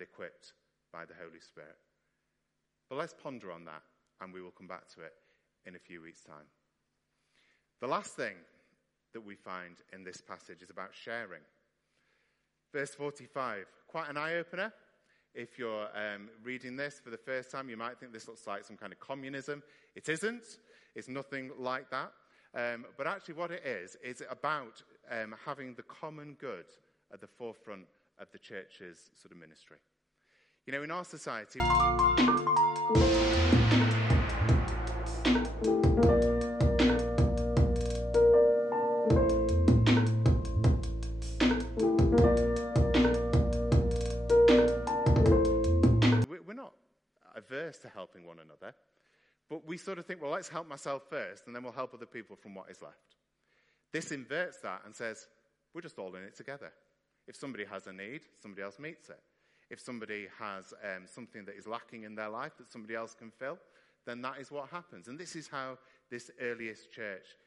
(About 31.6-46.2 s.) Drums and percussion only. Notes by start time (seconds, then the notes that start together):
31.61 closed hi-hat
31.65 closed hi-hat
31.70 closed hi-hat
31.75 closed hi-hat
31.80 closed hi-hat
31.99 closed hi-hat
32.18 snare, clap, closed hi-hat
32.28 cross-stick
32.37 closed hi-hat
32.57 closed hi-hat
32.76 closed hi-hat
32.95 kick, closed hi-hat
33.14 closed hi-hat
33.34 closed hi-hat
33.53 kick, closed hi-hat
33.72 snare, clap, closed hi-hat
33.82 cross-stick
33.91 closed hi-hat
34.10 kick, closed hi-hat
34.30 closed hi-hat
34.49 kick, closed hi-hat
34.68 closed hi-hat
34.87 closed hi-hat
35.07 open hi-hat
35.26 snare, clap, closed hi-hat
35.35 cross-stick
35.45 closed hi-hat
35.64 closed hi-hat
35.83 kick, closed hi-hat
36.03 kick, closed hi-hat
36.22 closed hi-hat
36.41 closed hi-hat
36.60 kick, closed hi-hat
36.80 snare, clap, closed hi-hat
36.89 cross-stick
36.99 closed hi-hat
37.18 kick, closed hi-hat
37.37 closed hi-hat
37.57 kick, closed hi-hat
37.76 closed hi-hat
37.81 closed hi-hat
37.86 closed hi-hat
37.90 closed hi-hat
37.95 closed hi-hat
38.14 closed hi-hat
39.10 kick, closed hi-hat
39.30 closed hi-hat
39.49 closed hi-hat
39.68 kick, closed hi-hat
39.87 snare, clap, closed hi-hat
39.97 cross-stick
40.07 closed hi-hat
40.26 kick, closed hi-hat
40.45 closed hi-hat
40.64 kick, closed hi-hat
40.83 closed hi-hat
41.03 closed hi-hat
41.22 open hi-hat
41.41 snare, clap, closed hi-hat
41.51 cross-stick
41.60 closed hi-hat
41.80 closed hi-hat
41.99 kick, closed hi-hat
42.18 kick, closed hi-hat
42.37 closed hi-hat
42.57 closed hi-hat
42.76 kick, closed hi-hat
42.95 snare, clap, closed hi-hat
43.05 cross-stick
43.14 closed hi-hat
43.33 kick, closed hi-hat
43.53 closed hi-hat
43.72 kick, closed hi-hat
43.91 closed hi-hat
43.96 closed hi-hat
44.01 closed hi-hat
44.06 closed hi-hat
44.10 closed hi-hat
44.30 closed hi-hat
44.49 snare, clap, closed hi-hat
44.58 cross-stick
44.68 closed hi-hat
44.87 closed hi-hat
45.06 kick, closed hi-hat
45.16 kick
45.26 kick, closed hi-hat
45.45 closed hi-hat
45.64 closed hi-hat
45.83 kick, closed hi-hat
46.03 snare, clap, closed hi-hat
46.12 cross-stick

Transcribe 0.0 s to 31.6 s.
equipped by the Holy Spirit. But let's ponder on that and we will come back to it in a few weeks' time. The last thing that we find in this passage is about sharing. Verse 45, quite an eye opener. If you're um, reading this for the first time, you might think this looks like some kind of communism. It isn't. It's nothing like that. Um, but actually, what it is, is about um, having the common good at the forefront of the church's sort of ministry. You know, in our society,